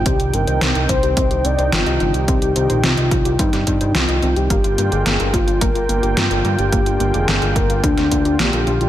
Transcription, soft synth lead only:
X:1
M:4/4
L:1/16
Q:1/4=108
K:Cm
V:1 name="Soft synth lead"
G2 B4 c4 d2 F3 G | G4 F4 E4 F3 G- | G3 A3 F2 B4 F3 G- | G3 A3 B2 D4 G4 |]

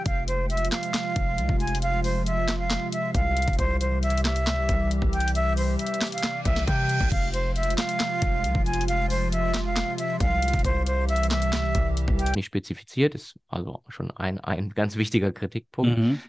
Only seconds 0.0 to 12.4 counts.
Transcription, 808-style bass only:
X:1
M:4/4
L:1/16
Q:1/4=136
K:Fm
V:1 name="808-style bass" clef=bass
F,,,6 z4 F,,,2 C,, F,,,3- | F,,,8- F,,, z3 C,,3 F,,, | C,,8 D,, C,, C,,3 C,,3- | C,,4 z6 C,,2 C,3 C,, |
F,,,6 z4 F,,,2 C,, F,,,3- | F,,,8- F,,, z3 C,,3 F,,, | C,,8 D,, C,, C,,3 C,,3 |]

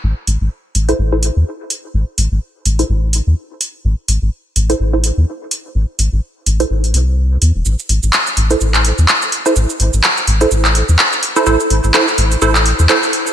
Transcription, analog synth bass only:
X:1
M:4/4
L:1/16
Q:"Swing 16ths" 1/4=126
K:Am
V:1 name="Analog synth bass" clef=bass
A,,, z A,,, A,,, z2 A,,, z A,,,3 E,, z4 | A,,, z A,,, A,,, z2 A,,, z A,,,3 E,, z4 | A,,, z A,,, A,,, z2 A,,, z A,,,3 E,, z4 | A,,, z A,,, A,,, z2 A,,, z A,,,2 C,,4 E,, E,,, |
A,,, z A,,, A,,, z2 A,,, z A,,,3 E,, z4 | A,,, z A,,, A,,, z2 A,,, z A,,,3 E,, z4 | A,,, z A,,, A,,, z2 A,,, z A,,,3 E,, z4 |]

